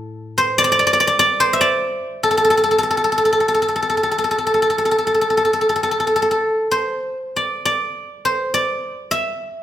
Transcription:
Already playing: A2 A4
0.38 C5
0.58 D5
0.64 D5
0.72 D5
0.79 D5
0.87 D5
0.93 D5
1.00 D5
1.07 D5
1.19 D5
1.40 C5
1.53 E5
1.61 D5
2.23 A4
2.31 A4
2.37 A4
2.45 A4
2.50 A4
2.57 A4
2.64 A4
2.71 A4
2.78 A4
2.83 A4
2.91 A4
2.97 A4
3.04 A4
3.12 A4
3.18 A4
3.25 A4
3.33 A4
3.40 A4
3.48 A4
3.54 A4
3.62 A4
3.68 A4
3.76 A4
3.82 A4
3.90 A4
3.97 A4
4.03 A4
4.11 A4
4.18 A4
4.24 A4
4.31 A4
4.38 A4
4.47 A4
4.54 A4
4.62 A4
4.70 A4
4.78 A4
4.85 A4
4.91 A4
4.98 A4
5.07 A4
5.14 A4
5.21 A4
5.30 A4
5.37 A4
5.45 A4
5.53 A4
5.61 A4
5.69 A4
5.76 A4
5.83 A4
5.91 A4
6.00 A4
6.07 A4
6.16 A4
6.22 A4
6.31 A4
6.71 C5
7.36 D5
7.65 D5
8.25 C5
8.54 D5
9.11 E5

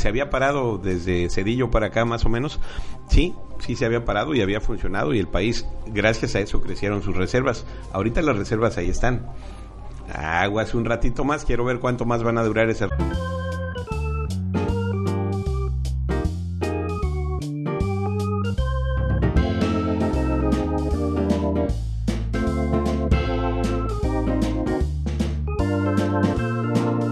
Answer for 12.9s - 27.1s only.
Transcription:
Already playing: C#2
12.99 F3 C4 E4 A4, open hi-hat
13.11 F2 C5, kick, open hi-hat
13.52 closed hi-hat
13.75 F2 B4, open hi-hat
13.87 D2 A4
13.91 kick, open hi-hat
14.28 F#2, closed hi-hat
14.54 F3 A#3 D4 G#4, snare
14.65 G2 G#4 A#4, kick, open hi-hat
14.93 G4
15.06 F3 A#3 D4, closed hi-hat
15.32 open hi-hat
15.46 C2, kick, open hi-hat
15.85 closed hi-hat
16.09 F3 A#3 D#4 G4, open hi-hat
16.24 F2, kick, open hi-hat
16.61 F3 A#3 D#4 G4 G#4, closed hi-hat
16.89 open hi-hat
17.02 D2 F#4, kick, open hi-hat
17.40 D3, closed hi-hat
17.66 F3 A#3 D4 G4
17.80 G2, kick, open hi-hat
18.06 G#4
18.20 closed hi-hat
18.44 A#4, open hi-hat
18.57 C2 C5, kick, open hi-hat
18.97 floor tom
19.10 floor tom
19.22 F3 A3 D#4 G4, floor tom
19.35 F2 A3 C4 F4, kick, crash
19.61 C4 D#4 A4, snare, ride
20.00 F3 A3 D#4 G4, open hi-hat
20.13 C2 C4 D#4 A4, kick, open hi-hat
20.41 C4 D#4 G#4
20.52 snare, closed hi-hat
20.63 D#2
20.77 D2, open hi-hat
20.91 E2 A#3 D4, kick, open hi-hat
20.95 G4
21.16 E3 G3 A#3 D4 E4 G4
21.30 snare, closed hi-hat
21.56 G3 A#3 C#4
21.69 A1, kick, open hi-hat
22.08 snare, closed hi-hat
22.33 A3 C4 F4, snare, open hi-hat
22.47 D2, kick, open hi-hat
22.73 D3 A3 C4 F4
22.86 snare, closed hi-hat
23.11 D3 A3 C4 F4 A4, kick, crash
23.24 A1
23.64 snare, closed hi-hat
23.89 G#4, open hi-hat
24.03 A1 C4 D#4 G4, kick, open hi-hat
24.27 G3 C4 D#4 F4
24.42 snare, closed hi-hat
24.66 A1 D3 A#3 C4 F#4, open hi-hat
24.80 D2, kick, open hi-hat
25.06 snare
25.20 snare, closed hi-hat
25.47 G#4
25.59 G2 D4 F4 A#4, kick, open hi-hat
25.86 F4 A4 C5
25.97 snare, closed hi-hat
26.23 F3 A#3 C4, snare, open hi-hat
26.36 A#2 F4 A4 C5, kick, open hi-hat
26.64 D4 F4 A#4
26.75 F3 A#3 C4, snare, closed hi-hat
27.01 open hi-hat

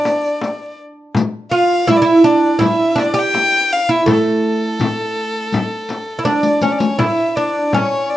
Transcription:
Already playing: D4 D5
0.05 riq, frame drum
0.41 riq, frame drum
1.15 riq, frame drum
1.51 F4 F5
1.87 E4 E5, riq, frame drum
1.97 D5
2.02 E4 E5
2.24 D4 D5
2.59 E4, riq, frame drum
2.64 E5
2.96 D4, riq, frame drum
3.00 D5
3.14 G4
3.19 G5
3.34 riq, frame drum
3.73 F5
3.89 E4 E5
4.06 A3, riq, frame drum
4.11 A4
4.44 riq
4.80 riq, frame drum
5.52 riq, frame drum
5.89 riq, frame drum
6.19 E4
6.25 D4 D5, riq, frame drum
6.43 riq
6.61 C#4 C#5, riq
6.72 D5
6.79 C#5, riq
6.99 E4 E5, frame drum
7.36 D4 D5
7.73 C#4 C#5, frame drum
8.09 D5

